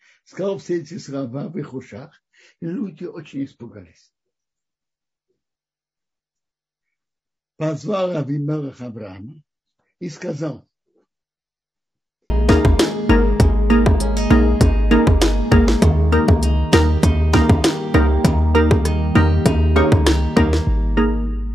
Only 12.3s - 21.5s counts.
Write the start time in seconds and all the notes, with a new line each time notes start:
Already playing: A#1 D#3 G#3 A#3 D#4 G#4
12.49 A#3 D#4 G#4 A#4, kick, snare, high bongo
12.65 G1, kick, high bongo
12.79 G#4, snare, closed hi-hat, high bongo
13.09 G1 A#3 D#4 G#4 A#4, low bongo
13.40 G#1 G#3, kick, closed hi-hat, high bongo
13.70 A#3 D#4 G#4 A#4
13.86 kick, high bongo
14.00 C#4, closed hi-hat
14.17 D#4
14.30 A#1 A#3 D#4 G#4 A#4, low bongo
14.61 G#1 D#4, kick, closed hi-hat, high bongo
14.91 A#3 D#4 G#4 A#4, high bongo
15.07 G1, kick, high bongo
15.21 G#4, snare, closed hi-hat, high bongo
15.52 G#1 A#3 D#4 G#4 A#4, kick, low bongo
15.68 snare
15.82 D#2 D#3 G3 A#3 G4, kick, closed hi-hat, high bongo
16.12 A#3 D#4 G4 A#4
16.28 C#2, kick, high bongo
16.43 D#4, closed hi-hat
16.73 D#2 A#3 D#4 G4 A#4, snare, low bongo
17.03 D#2 D#4, kick, closed hi-hat, high bongo
17.33 A#3 D#4 G4 A#4, kick, snare, high bongo
17.49 C#2, kick, high bongo
17.64 G4, snare, closed hi-hat, high bongo
17.94 C#2 A#3 D#4 G4 A#4, low bongo
18.24 D#2 D#3, kick, closed hi-hat, high bongo
18.55 A#3 D#4 G4 A#4
18.71 kick, high bongo
18.85 D#4, cross-stick, closed hi-hat
19.15 E2 A#3 D#4 G4 A#4, low bongo
19.46 D#2 D#4, kick, closed hi-hat, high bongo
19.76 A#3 D#4 G4 C#5, high bongo
19.92 C#2, kick, high bongo
20.06 G4, cross-stick, snare, closed hi-hat, high bongo
20.36 D#2 A#3 D#4 G4 A#4, kick, low bongo
20.53 snare
20.67 G#1 D#3 G#3 A#3 G#4
20.97 A#3 D#4 G#4 A#4